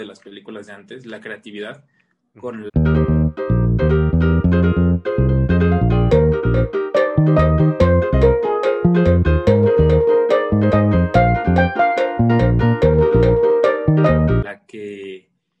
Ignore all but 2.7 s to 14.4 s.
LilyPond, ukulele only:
\new Staff \with { instrumentName = "Ukulele" } { \time 4/4 \key ees \major \tempo 4 = 143 << { r1 | r4. c''8 c''8 ees''8 f''8 g''8 | r1 | r1 |
r1 | r1 | r1 | } \\ { r16 <ees' g' bes'>16 <ees' g' c''>8 r8 <ees' g' c''>8 r8 <ees' g' c''>16 <ees' g' bes'>8 r16 <ees' g' bes'>8 | r16 <f' aes' c''>16 <f' aes' bes'>8 r8 <f' aes' c''>8 r8 <f' aes' c''>16 <f' aes' c''>8 r16 <f' aes' d''>8 | r8 <ees' g' bes'>16 <ees' g' bes'>8 r16 <ees' g' bes'>16 r16 <ees' g' c''>8 r16 <ees' g' c''>8 r16 <ees' g' c''>8 | r8 <f' aes' c''>16 <f' aes' ees''>8 r16 <f' aes' ees''>16 r16 <f' aes' bes'>8 r16 <f' aes' c''>8 r16 <f' aes' c''>8 |
r8 <ees' aes' c''>16 <ees' aes' d''>8 r16 <ees' aes' c''>16 r16 <ees' aes' d''>8 r16 <ees' aes' c''>8 r16 <ees' aes' c''>8 | r8 <d' f' bes'>16 <d' f' g'>8 r16 <d' f' bes'>16 r16 <d' f' bes'>8 r16 <d' f' bes'>8 r16 <d' f' bes'>8 | r8 <ees' g' bes'>16 <ees' g' bes'>8 r16 <ees' g' c''>16 r16 <ees' g' bes'>8 r16 <ees' g' bes'>8 r16 <ees' g' bes'>8 | } >> }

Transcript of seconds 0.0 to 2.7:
de las películas de antes, la creatividad con